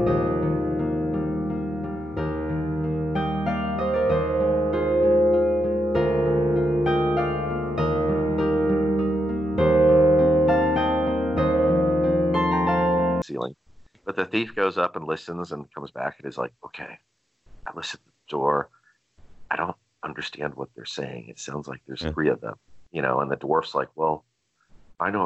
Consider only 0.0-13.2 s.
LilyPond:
<<
  \new Staff \with { instrumentName = "Harp" } { \time 3/4 \key ees \major \tempo 4 = 97 <g' ees''>2. | <g' bes'>4. <ees'' g''>8 <d'' f''>8 <c'' ees''>16 <bes' d''>16 | <c'' ees''>4 <aes' c''>2 | <f' bes'>4. <ees'' g''>8 <d'' f''>4 |
<bes' ees''>4 <g' bes'>2 | \key f \mixolydian <g' c''>4. <f'' a''>8 <ees'' g''>4 | <c'' ees''>4. <a'' c'''>16 <g'' bes''>16 <f'' a''>4 | }
  \new Staff \with { instrumentName = "Harp" } { \clef bass \time 3/4 \key ees \major <ees, bes>8 ees8 bes8 g8 bes8 g8 | ees,8 ees8 bes8 g8 bes8 g8 | ees,8 aes8 f'8 aes8 f'8 aes8 | d,8 aes8 f'8 aes8 f'8 bes8 |
ees,8 g8 ees'8 g8 ees'8 bes8 | \key f \mixolydian ees,8 g8 c'8 g8 c'8 bes8 | ees,8 f8 c'8 a'8 c'8 a8 | }
>>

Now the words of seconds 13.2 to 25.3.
ceiling. But the thief goes up and listens and comes back and is like, okay, I listened to the door. I don't understand what they're saying. It sounds like there's Yeah. three of them, you know. And the dwarf's like, well, I know